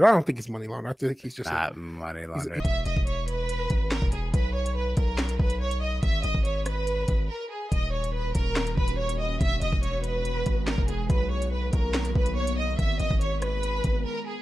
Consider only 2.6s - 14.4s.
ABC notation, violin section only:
X:1
M:4/4
L:1/8
Q:1/4=142
K:Fblyd
V:1 name="Violin section"
=e _e d =B3 _B ^G | =B ^c B ^A2 B c ^d | f e d c3 B A | e d c B2 c d e |
=e _e d =B3 _B ^G | =B d B ^A2 B d ^d | f e d c3 B A |]